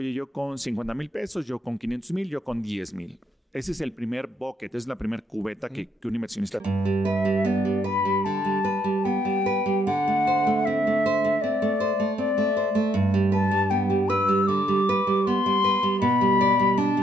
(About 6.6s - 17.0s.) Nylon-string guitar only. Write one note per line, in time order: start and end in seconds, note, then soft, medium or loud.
6.64 8.22 G2 medium
6.85 7.18 G3 soft
7.05 7.38 B4 soft
7.25 7.58 G3 soft
7.45 7.77 B3 medium
7.65 7.98 G3 soft
7.84 8.17 B4 medium
8.05 8.38 G3 soft
8.26 8.58 D3 medium
8.45 8.77 G3 soft
8.64 8.97 B4 medium
8.84 9.17 G3 soft
9.05 9.38 B3 soft
9.25 9.58 G3 soft
9.46 9.79 B4 medium
9.66 9.87 G3 medium
9.87 11.37 D3 medium
10.08 10.39 A3 soft
10.27 10.59 C5 medium
10.47 10.78 A3 medium
10.67 10.97 C4 medium
10.87 11.16 A3 medium
11.06 11.35 C5 medium
11.25 11.53 A3 soft
11.44 11.72 C4 soft
11.62 11.92 A3 medium
11.80 12.10 C5 medium
12.00 12.30 A3 medium
12.18 12.49 C4 soft
12.38 12.68 A3 soft
12.57 12.87 C5 medium
12.75 12.94 A3 medium
12.94 14.44 G2 medium
13.14 13.44 G3 medium
13.32 13.63 B4 medium
13.51 13.82 G3 medium
13.71 14.02 B3 medium
13.90 14.21 G3 soft
14.10 14.41 B4 medium
14.28 14.60 G3 medium
14.49 14.80 D3 soft
14.68 14.99 G3 medium
14.89 15.19 B4 medium
15.07 15.37 G3 soft
15.27 15.57 B3 medium
15.46 15.75 G3 medium
15.64 15.94 B4 medium
15.83 16.02 G3 medium
16.02 17.02 B2 medium
16.21 16.51 G3 medium
16.41 16.71 D5 medium
16.60 16.89 G3 medium
16.78 17.02 D4 medium
16.97 17.02 G3 medium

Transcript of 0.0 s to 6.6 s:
oye, yo con 50 mil pesos, yo con 500 mil, yo con 10 mil. Ese es el primer bucket, es la primera cubeta que, un inversionista